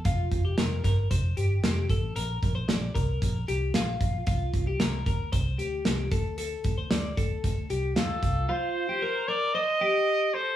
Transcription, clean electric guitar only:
0.06 F4
0.45 G4
0.58 A#4
0.84 A#4
1.11 C5
1.37 G4
1.90 A4
2.16 A#4
2.55 C5
2.68 D5
2.95 A#4
3.48 G4
3.75 F4
4.27 F4
4.67 G4
4.80 A#4
5.06 A#4
5.32 C5
5.58 G4
6.12 A4
6.38 A4
6.78 C5
6.91 D5
7.17 A4
7.70 G4
7.96 F4
8.49 F4
8.89 G4
9.02 A#4
9.28 A#4
9.55 C5
9.81 G4
10.34 A4

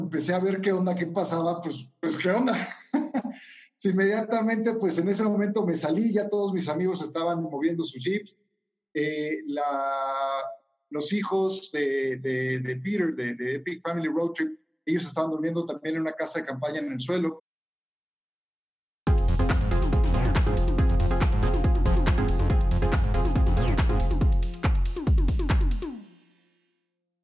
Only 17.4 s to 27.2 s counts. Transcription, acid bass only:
19.07 F2
19.28 F2
19.39 F2
19.50 F2
19.61 G#2
19.71 F2
19.93 F2
20.04 F2
20.14 C3
20.25 D#2
20.36 D#2
20.46 G#2
20.89 F2
21.00 F2
21.21 D#2
21.32 G#2
21.43 C3
21.86 F3
22.07 F2
22.18 G#2
22.39 F2
22.50 F2
22.71 F2
22.82 F2
22.93 F2
23.04 G#2
23.14 F2
23.36 F2
23.46 F2
23.57 C3
23.68 D#2
23.78 D#2
23.89 G#2

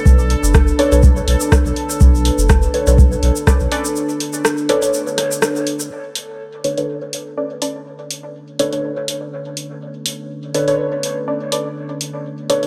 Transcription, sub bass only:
0.06 B1
0.43 F#1
0.92 B1
1.28 B1
1.65 B1
2.01 B1
2.39 F#1
2.87 B1
3.23 B1
3.61 B1

